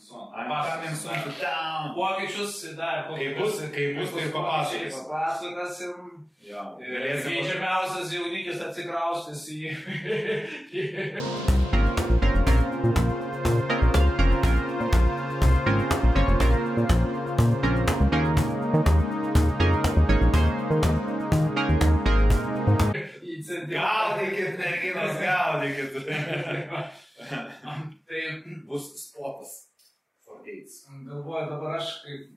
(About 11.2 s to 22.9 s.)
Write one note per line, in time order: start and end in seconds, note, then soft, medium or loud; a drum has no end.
11.20 22.02 C#3 medium
11.20 11.32 A#3 medium
11.20 22.93 A#3 medium
11.20 11.32 C4 medium
11.20 11.32 C#4 medium
11.20 11.32 F4 medium
11.20 18.08 F4 medium
11.20 11.32 A#4 medium
11.20 18.08 C5 medium
11.20 cajon slap soft
11.20 downlifter medium
11.36 cajon slap soft
11.48 11.63 C2 loud
11.48 cajon bass loud
11.61 cajon slap soft
11.73 11.88 G#1 loud
11.73 12.14 A#3 medium
11.73 12.14 C4 medium
11.73 12.14 C#4 medium
11.73 12.14 F4 medium
11.73 12.14 A#4 loud
11.73 cajon slap soft
11.85 cajon slap soft
11.97 cajon bass loud
11.97 cajon slap loud
12.10 12.17 A#1 loud
12.10 cajon slap soft
12.22 12.29 G1 loud
12.22 12.42 A#3 medium
12.22 12.42 C4 medium
12.22 12.43 C#4 medium
12.22 12.43 F4 medium
12.22 12.43 A#4 medium
12.22 cajon slap soft
12.34 12.42 F1 loud
12.34 cajon slap soft
12.46 12.62 A#1 loud
12.46 13.28 A#3 medium
12.46 13.28 C4 medium
12.46 13.28 C#4 medium
12.46 13.28 F4 medium
12.46 13.29 A#4 loud
12.46 cajon bass loud
12.59 cajon slap soft
12.71 cajon slap soft
12.84 12.91 A#2 loud
12.84 cajon slap soft
12.96 13.11 A#1 loud
12.96 cajon bass loud
12.96 cajon slap loud
13.08 cajon slap soft
13.20 cajon slap soft
13.33 cajon slap soft
13.45 13.60 A#2 loud
13.45 cajon bass loud
13.57 cajon slap soft
13.69 14.10 A#3 medium
13.69 14.10 C4 medium
13.69 14.10 C#4 medium
13.69 14.11 F4 medium
13.69 14.11 A#4 medium
13.69 13.93 D#5 medium
13.69 cajon slap soft
13.82 13.89 A#1 loud
13.82 cajon slap soft
13.94 14.09 C#2 medium
13.94 14.17 F5 medium
13.94 cajon bass loud
13.94 cajon slap loud
14.18 14.34 F1 medium
14.18 14.39 A#3 medium
14.18 14.39 C4 medium
14.18 14.39 C#4 medium
14.18 14.39 F4 medium
14.18 14.39 A#4 medium
14.18 14.42 A#5 medium
14.18 cajon slap soft
14.31 cajon slap soft
14.43 14.58 A#1 loud
14.43 15.25 A#3 medium
14.43 15.25 C4 medium
14.43 15.25 C#4 medium
14.43 15.25 F4 medium
14.43 15.25 A#4 loud
14.43 cajon bass loud
14.56 cajon slap soft
14.68 cajon slap soft
14.80 14.88 A#2 loud
14.80 cajon slap soft
14.93 15.07 A#1 loud
14.93 cajon bass loud
14.93 cajon slap loud
15.05 cajon slap soft
15.17 cajon slap soft
15.29 cajon slap soft
15.42 15.57 C2 loud
15.42 cajon bass loud
15.54 cajon slap soft
15.66 15.81 G#1 loud
15.66 16.07 A#3 medium
15.66 16.07 C4 medium
15.66 16.07 C#4 medium
15.66 16.07 F4 medium
15.66 16.07 A#4 medium
15.66 cajon slap soft
15.79 cajon slap soft
15.91 cajon bass loud
15.91 cajon slap loud
16.03 16.11 A#1 medium
16.03 cajon slap soft
16.15 16.23 G1 loud
16.15 16.36 A#3 medium
16.15 16.36 C4 medium
16.15 16.36 C#4 medium
16.15 16.36 F4 medium
16.15 16.36 C#5 medium
16.15 cajon slap soft
16.28 16.35 F1 loud
16.28 cajon slap soft
16.40 16.55 A#1 loud
16.40 17.22 A#3 medium
16.40 17.22 C4 medium
16.40 17.22 C#4 medium
16.40 17.22 F4 medium
16.40 17.22 A#4 medium
16.40 cajon bass loud
16.53 cajon slap soft
16.65 cajon slap soft
16.77 16.84 A#2 loud
16.77 cajon slap soft
16.89 17.04 A#1 medium
16.89 cajon bass loud
16.89 cajon slap loud
17.02 cajon slap soft
17.14 cajon slap soft
17.26 cajon slap soft
17.39 17.53 A#2 loud
17.39 cajon bass loud
17.51 cajon slap soft
17.63 17.85 A#1 medium
17.63 18.04 A#3 medium
17.63 18.04 C4 medium
17.63 18.04 C#4 medium
17.63 18.04 F4 medium
17.63 18.04 A#4 medium
17.63 cajon slap soft
17.76 cajon slap soft
17.88 cajon bass loud
17.88 cajon slap loud
18.00 18.07 C#2 loud
18.00 cajon slap soft
18.12 18.42 D#2 loud
18.12 22.93 G#3 medium
18.12 18.94 A#3 medium
18.12 18.94 C#4 medium
18.12 22.02 D#4 medium
18.12 18.94 D#4 medium
18.12 18.94 G#4 medium
18.12 18.94 A#4 loud
18.12 cajon slap soft
18.25 cajon slap soft
18.37 cajon bass loud
18.49 cajon slap soft
18.62 cajon slap soft
18.74 18.81 D#3 loud
18.74 cajon slap soft
18.86 19.01 D#2 loud
18.86 cajon bass loud
18.86 cajon slap loud
18.99 cajon slap soft
19.11 cajon slap soft
19.23 cajon slap soft
19.35 19.50 D#2 medium
19.35 cajon bass loud
19.47 cajon slap soft
19.60 19.75 F2 loud
19.60 20.01 A#3 medium
19.60 20.01 C#4 medium
19.60 20.01 D#4 medium
19.60 20.01 G#4 medium
19.60 20.01 A#4 medium
19.60 cajon slap soft
19.72 cajon slap soft
19.84 cajon bass loud
19.84 cajon slap loud
19.97 20.04 D#2 medium
19.97 cajon slap soft
20.09 20.16 G#1 loud
20.09 20.29 A#3 medium
20.09 20.29 C#4 medium
20.09 20.29 D#4 medium
20.09 20.29 G#4 medium
20.09 20.30 C#5 medium
20.09 cajon slap soft
20.21 20.29 A#1 loud
20.21 cajon slap soft
20.33 20.48 D#2 loud
20.33 21.15 A#3 medium
20.33 21.15 C#4 medium
20.33 21.15 D#4 medium
20.33 21.15 G#4 medium
20.33 21.15 C5 loud
20.33 cajon bass loud
20.46 cajon slap soft
20.58 cajon slap soft
20.70 20.84 D#3 loud
20.70 cajon slap soft
20.83 20.98 D#2 medium
20.83 cajon bass loud
20.83 cajon slap loud
20.95 cajon slap soft
21.07 cajon slap soft
21.20 cajon slap soft
21.32 21.47 D#3 loud
21.32 cajon bass loud
21.44 cajon slap soft
21.56 21.97 A#3 medium
21.56 21.97 C#4 medium
21.56 21.97 D#4 medium
21.56 21.97 G#4 medium
21.56 21.98 A#4 loud
21.56 cajon slap soft
21.69 21.76 D#2 loud
21.69 cajon slap soft
21.81 21.96 D#2 medium
21.81 cajon bass loud
21.81 cajon slap loud
21.93 cajon slap soft
22.05 22.35 G#1 loud
22.05 22.93 C3 medium
22.05 22.87 A#3 medium
22.05 22.87 C4 medium
22.05 22.87 D#4 medium
22.05 22.93 D#4 medium
22.05 22.88 G#4 medium
22.05 22.88 A#4 loud
22.05 cajon slap soft
22.18 cajon slap soft
22.30 cajon bass loud
22.43 cajon slap soft
22.55 cajon slap soft
22.67 22.75 G#2 loud
22.67 cajon slap soft
22.80 22.93 G#1 loud
22.80 cajon bass loud
22.80 cajon slap loud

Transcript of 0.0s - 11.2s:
soon. I'm coming soon to town. Pokyčius dar. Kai bus, kai bus, tai papasakos. Papasakosim. Jo. Geidžiamiausias jaunikis atsikraustis į, į,